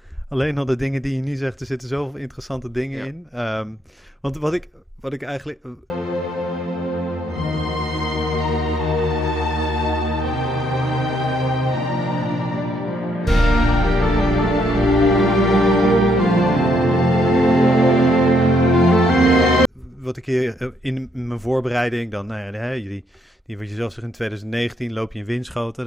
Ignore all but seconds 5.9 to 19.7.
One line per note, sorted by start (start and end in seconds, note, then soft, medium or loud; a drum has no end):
5.90 7.30 F2 soft
5.90 7.30 F3 soft
5.90 7.37 F3 soft
5.90 6.12 A3 soft
5.90 7.30 C4 soft
5.90 6.36 F4 soft
5.90 7.30 F4 soft
5.90 6.84 A4 soft
5.90 7.34 A4 soft
5.90 6.60 C5 soft
5.90 7.34 C5 medium
6.13 7.37 A3 soft
6.37 7.37 F4 soft
6.61 7.09 C5 soft
7.10 7.37 C5 soft
7.33 10.24 D#2 medium
7.33 11.71 D#3 medium
7.33 8.77 D#3 medium
7.33 11.71 D#4 medium
7.33 10.20 F#4 medium
7.33 10.24 A#4 medium
7.33 8.40 C6 medium
7.83 9.26 A#3 soft
8.06 8.53 F#4 soft
8.30 9.74 D#5 soft
8.41 8.77 A#5 medium
8.54 9.49 F#4 soft
8.78 10.27 D#3 soft
8.78 10.24 A5 medium
9.03 10.97 D#4 soft
9.27 10.27 A#3 soft
9.50 9.99 F#4 soft
9.75 11.23 D#5 soft
10.00 10.27 F#4 soft
10.23 11.75 C3 medium
10.23 11.78 C3 medium
10.23 11.71 G4 medium
10.23 11.71 C5 medium
10.23 11.72 G5 medium
10.50 11.78 G3 soft
10.74 11.78 C4 soft
10.99 11.48 D#4 soft
11.24 11.78 D#5 soft
11.73 13.04 A#2 soft
11.73 13.26 A#2 soft
11.73 12.43 F3 soft
11.73 13.07 D4 soft
11.73 12.44 D4 soft
11.73 13.07 D5 soft
11.73 12.51 A#5 medium
12.00 13.51 F3 soft
12.26 13.76 D4 soft
12.51 12.87 G3 medium
12.51 13.01 F4 soft
12.77 16.22 D5 soft
12.90 13.28 F3 soft
13.02 14.01 F4 soft
13.26 16.15 A#1 medium
13.26 14.74 A#2 medium
13.26 16.16 A#2 medium
13.26 13.98 A#3 medium
13.26 13.79 A#3 medium
13.26 14.01 D4 medium
13.26 16.16 D4 medium
13.26 13.86 A#4 medium
13.26 14.71 D5 medium
13.26 13.98 G5 medium
13.26 13.79 A#5 medium
13.26 concert bass drum medium
13.26 crash medium
13.52 14.98 F3 soft
13.77 15.23 D4 soft
13.83 14.02 G3 medium
13.83 14.04 G4 medium
13.83 14.02 G5 medium
14.01 14.20 A3 medium
14.01 15.47 D4 medium
14.01 14.50 F4 medium
14.01 14.22 A4 medium
14.01 16.19 F5 medium
14.01 14.20 A5 medium
14.20 14.39 G3 medium
14.20 14.41 G4 medium
14.20 14.38 G5 medium
14.39 14.75 A3 medium
14.39 14.75 A4 medium
14.39 14.75 A5 medium
14.51 15.47 F4 soft
14.75 16.23 A#2 medium
14.75 16.20 G3 medium
14.75 15.11 G4 medium
14.75 16.22 G4 loud
14.75 16.19 A#4 medium
14.75 16.20 G5 medium
14.99 16.19 F3 soft
15.12 15.48 F4 medium
15.24 16.23 D4 soft
15.48 15.83 D4 medium
15.48 15.95 F4 soft
15.48 16.20 A#4 medium
15.72 16.23 A#4 medium
15.85 16.20 A#3 medium
15.96 16.67 F4 soft
16.19 19.05 F2 medium
16.19 16.37 F3 medium
16.19 17.64 F3 medium
16.19 16.92 A3 medium
16.19 19.06 A3 medium
16.19 16.40 F4 medium
16.19 19.10 F4 medium
16.19 16.90 C5 medium
16.19 16.91 C5 medium
16.19 16.38 F5 medium
16.19 16.90 A5 medium
16.38 16.56 D3 medium
16.38 16.58 D4 medium
16.38 16.56 D5 medium
16.44 17.87 C4 soft
16.56 18.73 C3 medium
16.56 18.72 C4 medium
16.56 18.73 C5 medium
16.69 18.12 F4 soft
16.91 18.35 A3 medium
16.91 17.64 A4 medium
16.91 17.62 F5 medium
16.91 17.62 A5 medium
17.17 18.61 C5 medium
17.64 19.12 F3 medium
17.64 18.36 A4 medium
17.64 18.00 D5 medium
17.64 18.37 F5 medium
17.99 18.36 C5 medium
18.13 19.12 F4 medium
18.37 19.08 A3 medium
18.37 19.10 F4 medium
18.37 19.07 C5 medium
18.37 19.07 G5 medium
18.62 19.12 C5 medium
18.73 18.91 F3 medium
18.73 18.93 F4 loud
18.73 18.91 F5 medium
18.91 19.09 A3 medium
18.91 19.11 A4 medium
18.91 19.09 A5 medium
19.09 19.65 D#2 medium
19.09 19.45 A#3 medium
19.09 19.65 A#3 medium
19.09 19.65 C4 loud
19.09 19.65 F#4 medium
19.09 19.65 C5 loud
19.09 19.65 D#5 medium
19.09 19.65 F#5 medium
19.09 19.65 C6 loud
19.45 19.65 C4 medium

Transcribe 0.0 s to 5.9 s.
Alleen al de dingen die je nu zegt, er zitten zoveel interessante dingen Ja. in. Um, want wat ik, wat ik eigenlijk...